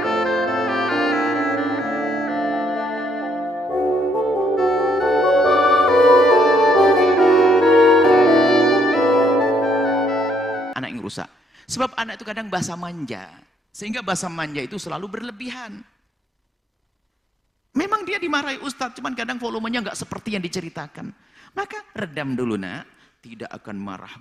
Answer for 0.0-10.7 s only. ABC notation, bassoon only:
X:1
M:4/4
L:1/8
Q:1/4=136
K:Dm
V:1 name="Bassoon" clef=bass
F,,2 A,,2 B,,2 A,,2 | D,2 F,2 A,2 F,2 | [K:D] D,,2 D,,2 D,,2 D,,2 | F,,2 F,,2 F,,2 F,,2 |
F,,4 B,,4 | A,,6- A,, z |]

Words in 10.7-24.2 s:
anak yang rusak. Sebab anak itu kadang bahasa manja. Sehingga bahasa manja itu selalu berlebihan. Memang dia dimarahi ustadz, cuman kadang volumenya nggak seperti yang diceritakan. Maka redam dulu nak, tidak akan marah